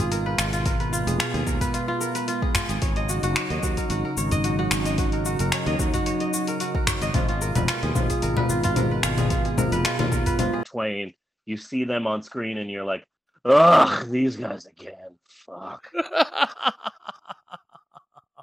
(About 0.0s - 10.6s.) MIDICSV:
0, 0, Header, 1, 6, 480
1, 0, Start_track
1, 0, Tempo, 540541
1, 585, Time_signature, 4, 2, 24, 8
1, 9441, End_track
2, 0, Start_track
2, 0, Title_t, "Kora"
2, 0, Program_c, 0, 46
2, 0, Note_on_c, 0, 65, 73
2, 0, Note_on_c, 0, 68, 77
2, 0, Note_on_c, 0, 71, 76
2, 102, Note_on_c, 0, 70, 73
2, 155, Note_off_c, 0, 71, 0
2, 231, Note_on_c, 0, 71, 88
2, 284, Note_off_c, 0, 70, 0
2, 339, Note_off_c, 0, 65, 0
2, 343, Note_on_c, 0, 65, 74
2, 466, Note_off_c, 0, 65, 0
2, 470, Note_on_c, 0, 65, 91
2, 583, Note_on_c, 0, 70, 80
2, 636, Note_off_c, 0, 71, 0
2, 710, Note_on_c, 0, 71, 72
2, 764, Note_off_c, 0, 70, 0
2, 819, Note_off_c, 0, 65, 0
2, 823, Note_on_c, 0, 65, 79
2, 947, Note_off_c, 0, 68, 0
2, 951, Note_on_c, 0, 68, 69
2, 1058, Note_off_c, 0, 65, 0
2, 1061, Note_on_c, 0, 65, 81
2, 1188, Note_off_c, 0, 68, 0
2, 1191, Note_on_c, 0, 68, 73
2, 1303, Note_on_c, 0, 70, 71
2, 1356, Note_off_c, 0, 71, 0
2, 1430, Note_on_c, 0, 71, 101
2, 1483, Note_off_c, 0, 70, 0
2, 1541, Note_off_c, 0, 65, 0
2, 1544, Note_on_c, 0, 65, 77
2, 1667, Note_off_c, 0, 65, 0
2, 1671, Note_on_c, 0, 65, 92
2, 1783, Note_on_c, 0, 70, 71
2, 1836, Note_off_c, 0, 71, 0
2, 1910, Note_on_c, 0, 71, 76
2, 1963, Note_off_c, 0, 70, 0
2, 2020, Note_off_c, 0, 65, 0
2, 2024, Note_on_c, 0, 65, 78
2, 2150, Note_off_c, 0, 68, 0
2, 2153, Note_on_c, 0, 68, 74
2, 2263, Note_off_c, 0, 65, 0
2, 2266, Note_on_c, 0, 65, 74
2, 2391, Note_off_c, 0, 68, 0
2, 2394, Note_on_c, 0, 68, 72
2, 2505, Note_on_c, 0, 73, 76
2, 2632, Note_on_c, 0, 75, 101
2, 2747, Note_on_c, 0, 66, 72
2, 2800, Note_off_c, 0, 65, 0
2, 2870, Note_off_c, 0, 66, 0
2, 2873, Note_on_c, 0, 66, 96
2, 2982, Note_off_c, 0, 73, 0
2, 2985, Note_on_c, 0, 73, 80
2, 3001, Note_off_c, 0, 71, 0
2, 3111, Note_off_c, 0, 75, 0
2, 3114, Note_on_c, 0, 75, 77
2, 3223, Note_off_c, 0, 66, 0
2, 3227, Note_on_c, 0, 66, 75
2, 3354, Note_on_c, 0, 70, 80
2, 3462, Note_off_c, 0, 66, 0
2, 3465, Note_on_c, 0, 66, 86
2, 3592, Note_off_c, 0, 70, 0
2, 3595, Note_on_c, 0, 70, 68
2, 3606, Note_off_c, 0, 68, 0
2, 3705, Note_off_c, 0, 73, 0
2, 3709, Note_on_c, 0, 73, 68
2, 3830, Note_off_c, 0, 75, 0
2, 3834, Note_on_c, 0, 75, 98
2, 3942, Note_off_c, 0, 66, 0
2, 3945, Note_on_c, 0, 66, 77
2, 4071, Note_off_c, 0, 66, 0
2, 4074, Note_on_c, 0, 66, 94
2, 4184, Note_off_c, 0, 73, 0
2, 4187, Note_on_c, 0, 73, 73
2, 4310, Note_off_c, 0, 75, 0
2, 4314, Note_on_c, 0, 75, 67
2, 4424, Note_off_c, 0, 66, 0
2, 4428, Note_on_c, 0, 66, 79
2, 4551, Note_off_c, 0, 70, 0
2, 4555, Note_on_c, 0, 70, 73
2, 4665, Note_off_c, 0, 66, 0
2, 4669, Note_on_c, 0, 66, 77
2, 4793, Note_off_c, 0, 70, 0
2, 4797, Note_on_c, 0, 70, 72
2, 4904, Note_off_c, 0, 73, 0
2, 4908, Note_on_c, 0, 73, 76
2, 5030, Note_off_c, 0, 75, 0
2, 5034, Note_on_c, 0, 75, 89
2, 5141, Note_off_c, 0, 66, 0
2, 5144, Note_on_c, 0, 66, 67
2, 5270, Note_off_c, 0, 66, 0
2, 5274, Note_on_c, 0, 66, 106
2, 5380, Note_off_c, 0, 73, 0
2, 5384, Note_on_c, 0, 73, 77
2, 5508, Note_off_c, 0, 75, 0
2, 5512, Note_on_c, 0, 75, 67
2, 5623, Note_off_c, 0, 66, 0
2, 5626, Note_on_c, 0, 66, 65
2, 5751, Note_off_c, 0, 70, 0
2, 5755, Note_on_c, 0, 70, 71
2, 5862, Note_off_c, 0, 66, 0
2, 5866, Note_on_c, 0, 66, 76
2, 5992, Note_off_c, 0, 70, 0
2, 5995, Note_on_c, 0, 70, 70
2, 6103, Note_off_c, 0, 73, 0
2, 6106, Note_on_c, 0, 73, 73
2, 6231, Note_off_c, 0, 75, 0
2, 6235, Note_on_c, 0, 75, 90
2, 6344, Note_on_c, 0, 65, 75
2, 6397, Note_off_c, 0, 66, 0
2, 6468, Note_off_c, 0, 65, 0
2, 6472, Note_on_c, 0, 65, 95
2, 6581, Note_off_c, 0, 70, 0
2, 6585, Note_on_c, 0, 70, 72
2, 6713, Note_on_c, 0, 71, 68
2, 6766, Note_off_c, 0, 70, 0
2, 6820, Note_off_c, 0, 65, 0
2, 6823, Note_on_c, 0, 65, 78
2, 6952, Note_on_c, 0, 68, 74
2, 7060, Note_off_c, 0, 65, 0
2, 7064, Note_on_c, 0, 65, 73
2, 7125, Note_off_c, 0, 73, 0
2, 7185, Note_off_c, 0, 75, 0
2, 7188, Note_off_c, 0, 68, 0
2, 7192, Note_on_c, 0, 68, 74
2, 7305, Note_on_c, 0, 70, 78
2, 7358, Note_off_c, 0, 71, 0
2, 7433, Note_on_c, 0, 71, 95
2, 7486, Note_off_c, 0, 70, 0
2, 7543, Note_off_c, 0, 65, 0
2, 7546, Note_on_c, 0, 65, 68
2, 7670, Note_off_c, 0, 65, 0
2, 7674, Note_on_c, 0, 65, 101
2, 7788, Note_on_c, 0, 70, 75
2, 7841, Note_off_c, 0, 71, 0
2, 7915, Note_on_c, 0, 71, 70
2, 7968, Note_off_c, 0, 70, 0
2, 8024, Note_off_c, 0, 65, 0
2, 8027, Note_on_c, 0, 65, 78
2, 8149, Note_off_c, 0, 68, 0
2, 8152, Note_on_c, 0, 68, 66
2, 8260, Note_off_c, 0, 65, 0
2, 8263, Note_on_c, 0, 65, 77
2, 8389, Note_off_c, 0, 68, 0
2, 8393, Note_on_c, 0, 68, 70
2, 8506, Note_on_c, 0, 70, 79
2, 8559, Note_off_c, 0, 71, 0
2, 8634, Note_on_c, 0, 71, 96
2, 8687, Note_off_c, 0, 70, 0
2, 8742, Note_off_c, 0, 65, 0
2, 8745, Note_on_c, 0, 65, 76
2, 8871, Note_off_c, 0, 65, 0
2, 8875, Note_on_c, 0, 65, 98
2, 8986, Note_on_c, 0, 70, 71
2, 9039, Note_off_c, 0, 71, 0
2, 9115, Note_on_c, 0, 71, 78
2, 9168, Note_off_c, 0, 70, 0
2, 9224, Note_off_c, 0, 65, 0
2, 9228, Note_on_c, 0, 65, 85
2, 9351, Note_off_c, 0, 68, 0
2, 9354, Note_on_c, 0, 68, 75
2, 9441, Note_off_c, 0, 65, 0
2, 9441, Note_off_c, 0, 68, 0
2, 9441, Note_off_c, 0, 71, 0
2, 9441, End_track
3, 0, Start_track
3, 0, Title_t, "Analog synth pad"
3, 0, Program_c, 1, 89
3, 0, Note_on_c, 1, 47, 82
3, 0, Note_on_c, 1, 56, 75
3, 0, Note_on_c, 1, 65, 97
3, 582, Note_on_c, 1, 59, 75
3, 2469, Note_off_c, 1, 47, 0
3, 2469, Note_off_c, 1, 56, 0
3, 2469, Note_off_c, 1, 65, 0
3, 2484, Note_off_c, 1, 59, 0
3, 2507, Note_on_c, 1, 49, 86
3, 2507, Note_on_c, 1, 54, 77
3, 2507, Note_on_c, 1, 63, 90
3, 6311, Note_off_c, 1, 49, 0
3, 6311, Note_off_c, 1, 54, 0
3, 6311, Note_off_c, 1, 63, 0
3, 6341, Note_on_c, 1, 47, 89
3, 6342, Note_on_c, 1, 65, 92
3, 6343, Note_on_c, 1, 56, 78
3, 8265, Note_on_c, 1, 59, 78
3, 9441, Note_off_c, 1, 47, 0
3, 9441, Note_off_c, 1, 56, 0
3, 9441, Note_off_c, 1, 59, 0
3, 9441, Note_off_c, 1, 65, 0
3, 9441, End_track
4, 0, Start_track
4, 0, Title_t, "Fretless electric bass"
4, 0, Program_c, 2, 35
4, 0, Note_on_c, 2, 32, 72
4, 312, Note_off_c, 2, 32, 0
4, 344, Note_on_c, 2, 32, 75
4, 916, Note_off_c, 2, 32, 0
4, 950, Note_on_c, 2, 29, 90
4, 1044, Note_off_c, 2, 29, 0
4, 1190, Note_on_c, 2, 39, 89
4, 1284, Note_off_c, 2, 39, 0
4, 1304, Note_on_c, 2, 39, 84
4, 1409, Note_off_c, 2, 39, 0
4, 2391, Note_on_c, 2, 32, 80
4, 2484, Note_off_c, 2, 32, 0
4, 2504, Note_on_c, 2, 32, 90
4, 2836, Note_off_c, 2, 32, 0
4, 2871, Note_on_c, 2, 30, 91
4, 2964, Note_off_c, 2, 30, 0
4, 3111, Note_on_c, 2, 39, 88
4, 3204, Note_off_c, 2, 39, 0
4, 3223, Note_on_c, 2, 39, 86
4, 3329, Note_off_c, 2, 39, 0
4, 3464, Note_on_c, 2, 32, 90
4, 3569, Note_off_c, 2, 32, 0
4, 3703, Note_on_c, 2, 32, 72
4, 4152, Note_off_c, 2, 32, 0
4, 4184, Note_on_c, 2, 32, 72
4, 4756, Note_off_c, 2, 32, 0
4, 4791, Note_on_c, 2, 30, 80
4, 4884, Note_off_c, 2, 30, 0
4, 5032, Note_on_c, 2, 39, 91
4, 5124, Note_off_c, 2, 39, 0
4, 5143, Note_on_c, 2, 39, 85
4, 5249, Note_off_c, 2, 39, 0
4, 6230, Note_on_c, 2, 32, 74
4, 6324, Note_off_c, 2, 32, 0
4, 6343, Note_on_c, 2, 32, 89
4, 6675, Note_off_c, 2, 32, 0
4, 6712, Note_on_c, 2, 29, 89
4, 6805, Note_off_c, 2, 29, 0
4, 6953, Note_on_c, 2, 39, 91
4, 7045, Note_off_c, 2, 39, 0
4, 7064, Note_on_c, 2, 39, 86
4, 7169, Note_off_c, 2, 39, 0
4, 7304, Note_on_c, 2, 32, 90
4, 7409, Note_off_c, 2, 32, 0
4, 7544, Note_on_c, 2, 32, 69
4, 7992, Note_off_c, 2, 32, 0
4, 8026, Note_on_c, 2, 32, 72
4, 8597, Note_off_c, 2, 32, 0
4, 8631, Note_on_c, 2, 29, 85
4, 8724, Note_off_c, 2, 29, 0
4, 8873, Note_on_c, 2, 39, 97
4, 8965, Note_off_c, 2, 39, 0
4, 8986, Note_on_c, 2, 39, 80
4, 9090, Note_off_c, 2, 39, 0
4, 9441, End_track
5, 0, Start_track
5, 0, Title_t, "Udu"
5, 1434, Note_on_c, 9, 64, 81
5, 1522, Note_off_c, 9, 64, 0
5, 2263, Note_on_c, 9, 64, 86
5, 2352, Note_off_c, 9, 64, 0
5, 3832, Note_on_c, 9, 64, 98
5, 3921, Note_off_c, 9, 64, 0
5, 4786, Note_on_c, 9, 64, 79
5, 4875, Note_off_c, 9, 64, 0
5, 5272, Note_on_c, 9, 64, 75
5, 5361, Note_off_c, 9, 64, 0
5, 6106, Note_on_c, 9, 64, 83
5, 6195, Note_off_c, 9, 64, 0
5, 7682, Note_on_c, 9, 64, 83
5, 7771, Note_off_c, 9, 64, 0
5, 9117, Note_on_c, 9, 64, 78
5, 9206, Note_off_c, 9, 64, 0
5, 9441, End_track
6, 0, Start_track
6, 0, Title_t, "Drums"
6, 103, Note_on_c, 9, 46, 52
6, 106, Note_on_c, 9, 69, 30
6, 192, Note_off_c, 9, 46, 0
6, 194, Note_off_c, 9, 69, 0
6, 342, Note_on_c, 9, 26, 76
6, 344, Note_on_c, 9, 69, 82
6, 431, Note_off_c, 9, 26, 0
6, 433, Note_off_c, 9, 69, 0
6, 470, Note_on_c, 9, 46, 38
6, 473, Note_on_c, 9, 69, 40
6, 559, Note_off_c, 9, 46, 0
6, 561, Note_off_c, 9, 69, 0
6, 582, Note_on_c, 9, 46, 53
6, 583, Note_on_c, 9, 36, 116
6, 585, Note_on_c, 9, 69, 32
6, 671, Note_off_c, 9, 46, 0
6, 672, Note_off_c, 9, 36, 0
6, 674, Note_off_c, 9, 69, 0
6, 711, Note_on_c, 9, 46, 28
6, 800, Note_off_c, 9, 46, 0
6, 828, Note_on_c, 9, 69, 78
6, 917, Note_off_c, 9, 69, 0
6, 953, Note_on_c, 9, 46, 42
6, 956, Note_on_c, 9, 69, 44
6, 1042, Note_off_c, 9, 46, 0
6, 1045, Note_off_c, 9, 69, 0
6, 1065, Note_on_c, 9, 26, 78
6, 1065, Note_on_c, 9, 46, 52
6, 1068, Note_on_c, 9, 69, 31
6, 1154, Note_off_c, 9, 26, 0
6, 1154, Note_off_c, 9, 46, 0
6, 1157, Note_off_c, 9, 69, 0
6, 1192, Note_on_c, 9, 46, 30
6, 1281, Note_off_c, 9, 46, 0
6, 1304, Note_on_c, 9, 36, 109
6, 1306, Note_on_c, 9, 69, 68
6, 1393, Note_off_c, 9, 36, 0
6, 1394, Note_off_c, 9, 69, 0
6, 1432, Note_on_c, 9, 36, 67
6, 1432, Note_on_c, 9, 46, 44
6, 1435, Note_on_c, 9, 69, 45
6, 1520, Note_off_c, 9, 36, 0
6, 1521, Note_off_c, 9, 46, 0
6, 1524, Note_off_c, 9, 69, 0
6, 1545, Note_on_c, 9, 46, 49
6, 1548, Note_on_c, 9, 69, 32
6, 1634, Note_off_c, 9, 46, 0
6, 1637, Note_off_c, 9, 69, 0
6, 1785, Note_on_c, 9, 69, 76
6, 1874, Note_off_c, 9, 69, 0
6, 1910, Note_on_c, 9, 46, 44
6, 1912, Note_on_c, 9, 69, 43
6, 1998, Note_off_c, 9, 46, 0
6, 2001, Note_off_c, 9, 69, 0
6, 2024, Note_on_c, 9, 46, 49
6, 2027, Note_on_c, 9, 69, 32
6, 2113, Note_off_c, 9, 46, 0
6, 2115, Note_off_c, 9, 69, 0
6, 2152, Note_on_c, 9, 36, 109
6, 2241, Note_off_c, 9, 36, 0
6, 2262, Note_on_c, 9, 26, 83
6, 2265, Note_on_c, 9, 69, 78
6, 2351, Note_off_c, 9, 26, 0
6, 2354, Note_off_c, 9, 69, 0
6, 2390, Note_on_c, 9, 46, 41
6, 2393, Note_on_c, 9, 69, 44
6, 2479, Note_off_c, 9, 46, 0
6, 2482, Note_off_c, 9, 69, 0
6, 2502, Note_on_c, 9, 46, 51
6, 2504, Note_on_c, 9, 36, 121
6, 2504, Note_on_c, 9, 69, 33
6, 2590, Note_off_c, 9, 46, 0
6, 2593, Note_off_c, 9, 36, 0
6, 2593, Note_off_c, 9, 69, 0
6, 2629, Note_on_c, 9, 46, 29
6, 2718, Note_off_c, 9, 46, 0
6, 2744, Note_on_c, 9, 69, 80
6, 2832, Note_off_c, 9, 69, 0
6, 2869, Note_on_c, 9, 46, 40
6, 2872, Note_on_c, 9, 69, 41
6, 2958, Note_off_c, 9, 46, 0
6, 2961, Note_off_c, 9, 69, 0
6, 2983, Note_on_c, 9, 26, 78
6, 2983, Note_on_c, 9, 46, 49
6, 2985, Note_on_c, 9, 69, 32
6, 3071, Note_off_c, 9, 26, 0
6, 3071, Note_off_c, 9, 46, 0
6, 3074, Note_off_c, 9, 69, 0
6, 3111, Note_on_c, 9, 46, 27
6, 3199, Note_off_c, 9, 46, 0
6, 3224, Note_on_c, 9, 36, 103
6, 3224, Note_on_c, 9, 69, 77
6, 3313, Note_off_c, 9, 36, 0
6, 3313, Note_off_c, 9, 69, 0
6, 3350, Note_on_c, 9, 46, 42
6, 3352, Note_on_c, 9, 36, 65
6, 3353, Note_on_c, 9, 69, 45
6, 3439, Note_off_c, 9, 46, 0
6, 3441, Note_off_c, 9, 36, 0
6, 3441, Note_off_c, 9, 69, 0
6, 3462, Note_on_c, 9, 46, 49
6, 3465, Note_on_c, 9, 69, 32
6, 3551, Note_off_c, 9, 46, 0
6, 3553, Note_off_c, 9, 69, 0
6, 3705, Note_on_c, 9, 69, 78
6, 3794, Note_off_c, 9, 69, 0
6, 3831, Note_on_c, 9, 46, 38
6, 3834, Note_on_c, 9, 69, 46
6, 3920, Note_off_c, 9, 46, 0
6, 3923, Note_off_c, 9, 69, 0
6, 3943, Note_on_c, 9, 46, 50
6, 3946, Note_on_c, 9, 69, 32
6, 4032, Note_off_c, 9, 46, 0
6, 4035, Note_off_c, 9, 69, 0
6, 4182, Note_on_c, 9, 26, 74
6, 4185, Note_on_c, 9, 69, 87
6, 4271, Note_off_c, 9, 26, 0
6, 4274, Note_off_c, 9, 69, 0
6, 4311, Note_on_c, 9, 46, 39
6, 4314, Note_on_c, 9, 69, 42
6, 4400, Note_off_c, 9, 46, 0
6, 4403, Note_off_c, 9, 69, 0
6, 4422, Note_on_c, 9, 46, 50
6, 4424, Note_on_c, 9, 36, 115
6, 4425, Note_on_c, 9, 69, 33
6, 4511, Note_off_c, 9, 46, 0
6, 4513, Note_off_c, 9, 36, 0
6, 4514, Note_off_c, 9, 69, 0
6, 4549, Note_on_c, 9, 46, 29
6, 4638, Note_off_c, 9, 46, 0
6, 4664, Note_on_c, 9, 69, 80
6, 4753, Note_off_c, 9, 69, 0
6, 4789, Note_on_c, 9, 46, 38
6, 4791, Note_on_c, 9, 69, 43
6, 4878, Note_off_c, 9, 46, 0
6, 4880, Note_off_c, 9, 69, 0
6, 4902, Note_on_c, 9, 26, 71
6, 4902, Note_on_c, 9, 46, 48
6, 4905, Note_on_c, 9, 69, 33
6, 4991, Note_off_c, 9, 26, 0
6, 4991, Note_off_c, 9, 46, 0
6, 4994, Note_off_c, 9, 69, 0
6, 5030, Note_on_c, 9, 46, 29
6, 5119, Note_off_c, 9, 46, 0
6, 5144, Note_on_c, 9, 36, 112
6, 5145, Note_on_c, 9, 69, 79
6, 5233, Note_off_c, 9, 36, 0
6, 5234, Note_off_c, 9, 69, 0
6, 5271, Note_on_c, 9, 36, 63
6, 5271, Note_on_c, 9, 46, 41
6, 5274, Note_on_c, 9, 69, 43
6, 5360, Note_off_c, 9, 36, 0
6, 5360, Note_off_c, 9, 46, 0
6, 5363, Note_off_c, 9, 69, 0
6, 5383, Note_on_c, 9, 46, 51
6, 5385, Note_on_c, 9, 69, 32
6, 5471, Note_off_c, 9, 46, 0
6, 5474, Note_off_c, 9, 69, 0
6, 5509, Note_on_c, 9, 46, 32
6, 5598, Note_off_c, 9, 46, 0
6, 5624, Note_on_c, 9, 69, 81
6, 5713, Note_off_c, 9, 69, 0
6, 5749, Note_on_c, 9, 46, 39
6, 5752, Note_on_c, 9, 69, 41
6, 5838, Note_off_c, 9, 46, 0
6, 5840, Note_off_c, 9, 69, 0
6, 5862, Note_on_c, 9, 46, 49
6, 5865, Note_on_c, 9, 69, 33
6, 5951, Note_off_c, 9, 46, 0
6, 5954, Note_off_c, 9, 69, 0
6, 5991, Note_on_c, 9, 36, 105
6, 6079, Note_off_c, 9, 36, 0
6, 6102, Note_on_c, 9, 26, 75
6, 6103, Note_on_c, 9, 36, 60
6, 6104, Note_on_c, 9, 69, 78
6, 6190, Note_off_c, 9, 26, 0
6, 6192, Note_off_c, 9, 36, 0
6, 6193, Note_off_c, 9, 69, 0
6, 6230, Note_on_c, 9, 46, 36
6, 6232, Note_on_c, 9, 69, 43
6, 6318, Note_off_c, 9, 46, 0
6, 6321, Note_off_c, 9, 69, 0
6, 6342, Note_on_c, 9, 46, 52
6, 6342, Note_on_c, 9, 64, 75
6, 6344, Note_on_c, 9, 36, 111
6, 6344, Note_on_c, 9, 69, 29
6, 6430, Note_off_c, 9, 46, 0
6, 6430, Note_off_c, 9, 64, 0
6, 6432, Note_off_c, 9, 36, 0
6, 6433, Note_off_c, 9, 69, 0
6, 6470, Note_on_c, 9, 46, 27
6, 6558, Note_off_c, 9, 46, 0
6, 6583, Note_on_c, 9, 69, 76
6, 6672, Note_off_c, 9, 69, 0
6, 6708, Note_on_c, 9, 46, 40
6, 6708, Note_on_c, 9, 64, 70
6, 6711, Note_on_c, 9, 69, 43
6, 6797, Note_off_c, 9, 46, 0
6, 6797, Note_off_c, 9, 64, 0
6, 6800, Note_off_c, 9, 69, 0
6, 6822, Note_on_c, 9, 26, 68
6, 6822, Note_on_c, 9, 46, 50
6, 6825, Note_on_c, 9, 69, 32
6, 6911, Note_off_c, 9, 26, 0
6, 6911, Note_off_c, 9, 46, 0
6, 6914, Note_off_c, 9, 69, 0
6, 6951, Note_on_c, 9, 46, 27
6, 7040, Note_off_c, 9, 46, 0
6, 7062, Note_on_c, 9, 64, 70
6, 7064, Note_on_c, 9, 36, 104
6, 7065, Note_on_c, 9, 69, 70
6, 7151, Note_off_c, 9, 64, 0
6, 7153, Note_off_c, 9, 36, 0
6, 7154, Note_off_c, 9, 69, 0
6, 7191, Note_on_c, 9, 36, 60
6, 7191, Note_on_c, 9, 46, 41
6, 7193, Note_on_c, 9, 69, 46
6, 7279, Note_off_c, 9, 46, 0
6, 7280, Note_off_c, 9, 36, 0
6, 7282, Note_off_c, 9, 69, 0
6, 7302, Note_on_c, 9, 46, 49
6, 7305, Note_on_c, 9, 69, 31
6, 7391, Note_off_c, 9, 46, 0
6, 7393, Note_off_c, 9, 69, 0
6, 7429, Note_on_c, 9, 64, 85
6, 7518, Note_off_c, 9, 64, 0
6, 7543, Note_on_c, 9, 69, 74
6, 7631, Note_off_c, 9, 69, 0
6, 7668, Note_on_c, 9, 46, 39
6, 7671, Note_on_c, 9, 69, 43
6, 7757, Note_off_c, 9, 46, 0
6, 7759, Note_off_c, 9, 69, 0
6, 7781, Note_on_c, 9, 46, 47
6, 7781, Note_on_c, 9, 64, 71
6, 7783, Note_on_c, 9, 69, 32
6, 7869, Note_off_c, 9, 46, 0
6, 7869, Note_off_c, 9, 64, 0
6, 7872, Note_off_c, 9, 69, 0
6, 8020, Note_on_c, 9, 26, 74
6, 8023, Note_on_c, 9, 69, 74
6, 8109, Note_off_c, 9, 26, 0
6, 8112, Note_off_c, 9, 69, 0
6, 8149, Note_on_c, 9, 46, 35
6, 8149, Note_on_c, 9, 64, 71
6, 8152, Note_on_c, 9, 69, 38
6, 8238, Note_off_c, 9, 46, 0
6, 8238, Note_off_c, 9, 64, 0
6, 8241, Note_off_c, 9, 69, 0
6, 8262, Note_on_c, 9, 46, 54
6, 8264, Note_on_c, 9, 36, 108
6, 8264, Note_on_c, 9, 69, 30
6, 8350, Note_off_c, 9, 46, 0
6, 8353, Note_off_c, 9, 36, 0
6, 8353, Note_off_c, 9, 69, 0
6, 8392, Note_on_c, 9, 46, 29
6, 8481, Note_off_c, 9, 46, 0
6, 8505, Note_on_c, 9, 64, 85
6, 8508, Note_on_c, 9, 69, 78
6, 8594, Note_off_c, 9, 64, 0
6, 8596, Note_off_c, 9, 69, 0
6, 8633, Note_on_c, 9, 46, 38
6, 8636, Note_on_c, 9, 69, 42
6, 8722, Note_off_c, 9, 46, 0
6, 8725, Note_off_c, 9, 69, 0
6, 8745, Note_on_c, 9, 26, 71
6, 8745, Note_on_c, 9, 46, 52
6, 8748, Note_on_c, 9, 69, 30
6, 8834, Note_off_c, 9, 26, 0
6, 8834, Note_off_c, 9, 46, 0
6, 8837, Note_off_c, 9, 69, 0
6, 8872, Note_on_c, 9, 46, 29
6, 8872, Note_on_c, 9, 64, 80
6, 8961, Note_off_c, 9, 46, 0
6, 8961, Note_off_c, 9, 64, 0
6, 8985, Note_on_c, 9, 36, 97
6, 8987, Note_on_c, 9, 69, 72
6, 9074, Note_off_c, 9, 36, 0
6, 9076, Note_off_c, 9, 69, 0
6, 9113, Note_on_c, 9, 36, 62
6, 9113, Note_on_c, 9, 46, 43
6, 9116, Note_on_c, 9, 69, 41
6, 9202, Note_off_c, 9, 36, 0
6, 9202, Note_off_c, 9, 46, 0
6, 9205, Note_off_c, 9, 69, 0
6, 9225, Note_on_c, 9, 46, 51
6, 9225, Note_on_c, 9, 64, 75
6, 9228, Note_on_c, 9, 69, 29
6, 9314, Note_off_c, 9, 46, 0
6, 9314, Note_off_c, 9, 64, 0
6, 9317, Note_off_c, 9, 69, 0
6, 9441, End_track
0, 0, End_of_file